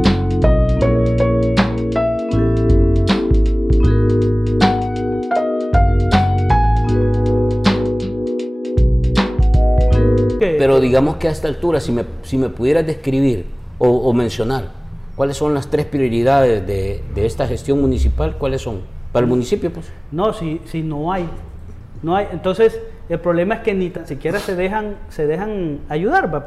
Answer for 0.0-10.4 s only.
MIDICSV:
0, 0, Header, 1, 5, 480
1, 0, Start_track
1, 0, Tempo, 759494
1, 509, Time_signature, 4, 2, 24, 8
1, 6573, End_track
2, 0, Start_track
2, 0, Title_t, "Felt piano"
2, 0, Program_c, 0, 0
2, 0, Note_on_c, 0, 78, 105
2, 278, Note_on_c, 0, 75, 86
2, 295, Note_off_c, 0, 78, 0
2, 517, Note_on_c, 0, 73, 95
2, 521, Note_off_c, 0, 75, 0
2, 748, Note_off_c, 0, 73, 0
2, 758, Note_on_c, 0, 73, 94
2, 1236, Note_on_c, 0, 76, 97
2, 1248, Note_off_c, 0, 73, 0
2, 1927, Note_off_c, 0, 76, 0
2, 2912, Note_on_c, 0, 78, 92
2, 3356, Note_on_c, 0, 77, 73
2, 3370, Note_off_c, 0, 78, 0
2, 3389, Note_off_c, 0, 77, 0
2, 3390, Note_on_c, 0, 75, 77
2, 3630, Note_on_c, 0, 77, 84
2, 3636, Note_off_c, 0, 75, 0
2, 3853, Note_off_c, 0, 77, 0
2, 3870, Note_on_c, 0, 78, 95
2, 4111, Note_on_c, 0, 80, 103
2, 4117, Note_off_c, 0, 78, 0
2, 5045, Note_off_c, 0, 80, 0
2, 6573, End_track
3, 0, Start_track
3, 0, Title_t, "Vibraphone"
3, 0, Program_c, 1, 11
3, 0, Control_c, 1, 64, 127
3, 0, Note_on_c, 1, 54, 68
3, 0, Note_on_c, 1, 60, 64
3, 0, Note_on_c, 1, 63, 63
3, 0, Note_on_c, 1, 65, 69
3, 0, Note_on_c, 1, 69, 71
3, 477, Note_off_c, 1, 54, 0
3, 485, Note_off_c, 1, 60, 0
3, 485, Note_on_c, 1, 58, 68
3, 494, Note_off_c, 1, 63, 0
3, 500, Note_on_c, 1, 61, 56
3, 502, Note_off_c, 1, 65, 0
3, 510, Note_off_c, 1, 69, 0
3, 517, Note_on_c, 1, 64, 52
3, 518, Control_c, 1, 64, 0
3, 532, Note_on_c, 1, 68, 57
3, 549, Note_on_c, 1, 70, 71
3, 612, Control_c, 1, 64, 127
3, 1437, Note_off_c, 1, 58, 0
3, 1444, Note_on_c, 1, 59, 67
3, 1445, Note_off_c, 1, 61, 0
3, 1454, Note_off_c, 1, 64, 0
3, 1460, Note_on_c, 1, 61, 61
3, 1462, Note_off_c, 1, 68, 0
3, 1470, Note_off_c, 1, 70, 0
3, 1475, Note_on_c, 1, 64, 67
3, 1477, Control_c, 1, 64, 0
3, 1492, Note_on_c, 1, 67, 66
3, 1509, Note_on_c, 1, 69, 76
3, 1572, Control_c, 1, 64, 127
3, 2395, Note_off_c, 1, 59, 0
3, 2403, Note_on_c, 1, 59, 70
3, 2405, Note_off_c, 1, 61, 0
3, 2413, Note_off_c, 1, 64, 0
3, 2418, Note_on_c, 1, 63, 71
3, 2421, Note_off_c, 1, 67, 0
3, 2430, Note_off_c, 1, 69, 0
3, 2434, Note_on_c, 1, 66, 67
3, 2436, Control_c, 1, 64, 0
3, 2450, Note_on_c, 1, 68, 73
3, 2467, Note_on_c, 1, 70, 87
3, 2549, Control_c, 1, 64, 127
3, 4310, Note_off_c, 1, 59, 0
3, 4318, Note_off_c, 1, 63, 0
3, 4325, Note_on_c, 1, 59, 62
3, 4326, Note_off_c, 1, 66, 0
3, 4334, Note_off_c, 1, 68, 0
3, 4340, Note_on_c, 1, 63, 59
3, 4342, Note_off_c, 1, 70, 0
3, 4356, Note_on_c, 1, 66, 62
3, 4373, Note_on_c, 1, 68, 59
3, 4388, Note_on_c, 1, 71, 65
3, 5783, Note_off_c, 1, 71, 0
3, 5941, Note_on_c, 1, 78, 66
3, 6027, Note_off_c, 1, 78, 0
3, 6035, Note_on_c, 1, 75, 64
3, 6172, Note_off_c, 1, 75, 0
3, 6181, Note_on_c, 1, 71, 60
3, 6231, Note_off_c, 1, 59, 0
3, 6239, Note_off_c, 1, 63, 0
3, 6243, Note_on_c, 1, 58, 59
3, 6247, Note_off_c, 1, 66, 0
3, 6255, Note_off_c, 1, 68, 0
3, 6259, Note_on_c, 1, 63, 68
3, 6275, Note_on_c, 1, 66, 65
3, 6277, Control_c, 1, 64, 0
3, 6284, Note_on_c, 1, 59, 71
3, 6291, Note_on_c, 1, 68, 63
3, 6306, Note_off_c, 1, 58, 0
3, 6307, Note_on_c, 1, 70, 79
3, 6381, Control_c, 1, 64, 127
3, 6407, Note_off_c, 1, 71, 0
3, 6573, Note_off_c, 1, 59, 0
3, 6573, Note_off_c, 1, 63, 0
3, 6573, Note_off_c, 1, 66, 0
3, 6573, Note_off_c, 1, 68, 0
3, 6573, Note_off_c, 1, 70, 0
3, 6573, End_track
4, 0, Start_track
4, 0, Title_t, "Fingered electric bass"
4, 0, Program_c, 2, 33
4, 33, Note_on_c, 2, 30, 87
4, 255, Note_off_c, 2, 30, 0
4, 272, Note_on_c, 2, 35, 92
4, 494, Note_off_c, 2, 35, 0
4, 514, Note_on_c, 2, 34, 110
4, 1354, Note_off_c, 2, 34, 0
4, 1472, Note_on_c, 2, 33, 102
4, 1694, Note_off_c, 2, 33, 0
4, 1704, Note_on_c, 2, 30, 92
4, 1930, Note_off_c, 2, 30, 0
4, 2429, Note_on_c, 2, 32, 118
4, 3271, Note_off_c, 2, 32, 0
4, 3625, Note_on_c, 2, 30, 82
4, 3851, Note_off_c, 2, 30, 0
4, 3872, Note_on_c, 2, 30, 101
4, 4094, Note_off_c, 2, 30, 0
4, 4112, Note_on_c, 2, 33, 83
4, 4334, Note_off_c, 2, 33, 0
4, 4352, Note_on_c, 2, 32, 98
4, 5192, Note_off_c, 2, 32, 0
4, 5544, Note_on_c, 2, 35, 80
4, 5770, Note_off_c, 2, 35, 0
4, 6270, Note_on_c, 2, 32, 113
4, 6493, Note_off_c, 2, 32, 0
4, 6573, End_track
5, 0, Start_track
5, 0, Title_t, "Drums"
5, 24, Note_on_c, 9, 54, 76
5, 25, Note_on_c, 9, 42, 72
5, 36, Note_on_c, 9, 38, 103
5, 38, Note_on_c, 9, 39, 80
5, 87, Note_off_c, 9, 54, 0
5, 89, Note_off_c, 9, 42, 0
5, 99, Note_off_c, 9, 38, 0
5, 101, Note_off_c, 9, 39, 0
5, 193, Note_on_c, 9, 42, 53
5, 257, Note_off_c, 9, 42, 0
5, 264, Note_on_c, 9, 42, 55
5, 269, Note_on_c, 9, 36, 92
5, 327, Note_off_c, 9, 42, 0
5, 333, Note_off_c, 9, 36, 0
5, 435, Note_on_c, 9, 42, 52
5, 498, Note_off_c, 9, 42, 0
5, 511, Note_on_c, 9, 42, 85
5, 574, Note_off_c, 9, 42, 0
5, 671, Note_on_c, 9, 42, 44
5, 734, Note_off_c, 9, 42, 0
5, 747, Note_on_c, 9, 42, 60
5, 810, Note_off_c, 9, 42, 0
5, 901, Note_on_c, 9, 42, 49
5, 964, Note_off_c, 9, 42, 0
5, 990, Note_on_c, 9, 54, 67
5, 993, Note_on_c, 9, 42, 103
5, 997, Note_on_c, 9, 38, 120
5, 1000, Note_on_c, 9, 39, 96
5, 1053, Note_off_c, 9, 54, 0
5, 1056, Note_off_c, 9, 42, 0
5, 1060, Note_off_c, 9, 38, 0
5, 1063, Note_off_c, 9, 39, 0
5, 1122, Note_on_c, 9, 42, 47
5, 1186, Note_off_c, 9, 42, 0
5, 1213, Note_on_c, 9, 42, 64
5, 1276, Note_off_c, 9, 42, 0
5, 1383, Note_on_c, 9, 42, 38
5, 1446, Note_off_c, 9, 42, 0
5, 1462, Note_on_c, 9, 42, 74
5, 1525, Note_off_c, 9, 42, 0
5, 1622, Note_on_c, 9, 42, 45
5, 1685, Note_off_c, 9, 42, 0
5, 1702, Note_on_c, 9, 36, 84
5, 1704, Note_on_c, 9, 42, 59
5, 1765, Note_off_c, 9, 36, 0
5, 1767, Note_off_c, 9, 42, 0
5, 1870, Note_on_c, 9, 42, 45
5, 1933, Note_off_c, 9, 42, 0
5, 1944, Note_on_c, 9, 54, 82
5, 1946, Note_on_c, 9, 42, 71
5, 1956, Note_on_c, 9, 38, 116
5, 1958, Note_on_c, 9, 39, 87
5, 2007, Note_off_c, 9, 54, 0
5, 2009, Note_off_c, 9, 42, 0
5, 2019, Note_off_c, 9, 38, 0
5, 2021, Note_off_c, 9, 39, 0
5, 2090, Note_on_c, 9, 36, 108
5, 2113, Note_on_c, 9, 42, 53
5, 2153, Note_off_c, 9, 36, 0
5, 2176, Note_off_c, 9, 42, 0
5, 2184, Note_on_c, 9, 42, 58
5, 2247, Note_off_c, 9, 42, 0
5, 2338, Note_on_c, 9, 36, 91
5, 2355, Note_on_c, 9, 42, 54
5, 2401, Note_off_c, 9, 36, 0
5, 2418, Note_off_c, 9, 42, 0
5, 2427, Note_on_c, 9, 36, 102
5, 2430, Note_on_c, 9, 42, 74
5, 2490, Note_off_c, 9, 36, 0
5, 2493, Note_off_c, 9, 42, 0
5, 2589, Note_on_c, 9, 42, 46
5, 2652, Note_off_c, 9, 42, 0
5, 2665, Note_on_c, 9, 42, 50
5, 2729, Note_off_c, 9, 42, 0
5, 2822, Note_on_c, 9, 42, 45
5, 2885, Note_off_c, 9, 42, 0
5, 2909, Note_on_c, 9, 54, 59
5, 2915, Note_on_c, 9, 42, 94
5, 2919, Note_on_c, 9, 38, 110
5, 2922, Note_on_c, 9, 39, 93
5, 2972, Note_off_c, 9, 54, 0
5, 2978, Note_off_c, 9, 42, 0
5, 2982, Note_off_c, 9, 38, 0
5, 2985, Note_off_c, 9, 39, 0
5, 3043, Note_on_c, 9, 42, 48
5, 3106, Note_off_c, 9, 42, 0
5, 3134, Note_on_c, 9, 42, 67
5, 3197, Note_off_c, 9, 42, 0
5, 3305, Note_on_c, 9, 42, 41
5, 3368, Note_off_c, 9, 42, 0
5, 3384, Note_on_c, 9, 42, 67
5, 3447, Note_off_c, 9, 42, 0
5, 3543, Note_on_c, 9, 42, 40
5, 3606, Note_off_c, 9, 42, 0
5, 3623, Note_on_c, 9, 36, 91
5, 3628, Note_on_c, 9, 42, 60
5, 3686, Note_off_c, 9, 36, 0
5, 3691, Note_off_c, 9, 42, 0
5, 3793, Note_on_c, 9, 42, 46
5, 3856, Note_off_c, 9, 42, 0
5, 3864, Note_on_c, 9, 54, 84
5, 3867, Note_on_c, 9, 42, 62
5, 3877, Note_on_c, 9, 38, 108
5, 3880, Note_on_c, 9, 39, 84
5, 3927, Note_off_c, 9, 54, 0
5, 3930, Note_off_c, 9, 42, 0
5, 3940, Note_off_c, 9, 38, 0
5, 3943, Note_off_c, 9, 39, 0
5, 4035, Note_on_c, 9, 42, 50
5, 4098, Note_off_c, 9, 42, 0
5, 4106, Note_on_c, 9, 42, 56
5, 4109, Note_on_c, 9, 36, 85
5, 4169, Note_off_c, 9, 42, 0
5, 4172, Note_off_c, 9, 36, 0
5, 4276, Note_on_c, 9, 42, 46
5, 4339, Note_off_c, 9, 42, 0
5, 4353, Note_on_c, 9, 42, 82
5, 4416, Note_off_c, 9, 42, 0
5, 4512, Note_on_c, 9, 42, 42
5, 4575, Note_off_c, 9, 42, 0
5, 4587, Note_on_c, 9, 42, 53
5, 4650, Note_off_c, 9, 42, 0
5, 4744, Note_on_c, 9, 42, 47
5, 4807, Note_off_c, 9, 42, 0
5, 4830, Note_on_c, 9, 54, 62
5, 4836, Note_on_c, 9, 42, 100
5, 4841, Note_on_c, 9, 38, 117
5, 4844, Note_on_c, 9, 39, 97
5, 4893, Note_off_c, 9, 54, 0
5, 4900, Note_off_c, 9, 42, 0
5, 4904, Note_off_c, 9, 38, 0
5, 4907, Note_off_c, 9, 39, 0
5, 4965, Note_on_c, 9, 42, 39
5, 5028, Note_off_c, 9, 42, 0
5, 5057, Note_on_c, 9, 42, 73
5, 5071, Note_on_c, 9, 38, 36
5, 5120, Note_off_c, 9, 42, 0
5, 5134, Note_off_c, 9, 38, 0
5, 5225, Note_on_c, 9, 42, 39
5, 5288, Note_off_c, 9, 42, 0
5, 5303, Note_on_c, 9, 42, 70
5, 5366, Note_off_c, 9, 42, 0
5, 5463, Note_on_c, 9, 42, 42
5, 5526, Note_off_c, 9, 42, 0
5, 5542, Note_on_c, 9, 36, 86
5, 5546, Note_on_c, 9, 42, 54
5, 5606, Note_off_c, 9, 36, 0
5, 5609, Note_off_c, 9, 42, 0
5, 5711, Note_on_c, 9, 42, 42
5, 5774, Note_off_c, 9, 42, 0
5, 5784, Note_on_c, 9, 54, 80
5, 5787, Note_on_c, 9, 42, 69
5, 5797, Note_on_c, 9, 38, 108
5, 5800, Note_on_c, 9, 39, 91
5, 5847, Note_off_c, 9, 54, 0
5, 5850, Note_off_c, 9, 42, 0
5, 5860, Note_off_c, 9, 38, 0
5, 5863, Note_off_c, 9, 39, 0
5, 5931, Note_on_c, 9, 36, 101
5, 5955, Note_on_c, 9, 42, 52
5, 5994, Note_off_c, 9, 36, 0
5, 6019, Note_off_c, 9, 42, 0
5, 6027, Note_on_c, 9, 42, 61
5, 6029, Note_on_c, 9, 36, 104
5, 6090, Note_off_c, 9, 42, 0
5, 6093, Note_off_c, 9, 36, 0
5, 6179, Note_on_c, 9, 36, 87
5, 6197, Note_on_c, 9, 42, 51
5, 6242, Note_off_c, 9, 36, 0
5, 6260, Note_off_c, 9, 42, 0
5, 6268, Note_on_c, 9, 36, 105
5, 6273, Note_on_c, 9, 42, 81
5, 6331, Note_off_c, 9, 36, 0
5, 6336, Note_off_c, 9, 42, 0
5, 6432, Note_on_c, 9, 42, 49
5, 6495, Note_off_c, 9, 42, 0
5, 6508, Note_on_c, 9, 42, 54
5, 6572, Note_off_c, 9, 42, 0
5, 6573, End_track
0, 0, End_of_file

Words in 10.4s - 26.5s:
Pero digamos que a esta altura, si me, si me pudieras describir o, mencionar cuáles son las tres prioridades de, de, esta gestión municipal, ¿cuáles son? Para el municipio, pues. No, si, si no hay. No hay. Entonces, el problema es que ni tan siquiera se dejan, se dejan ayudar, ¿va?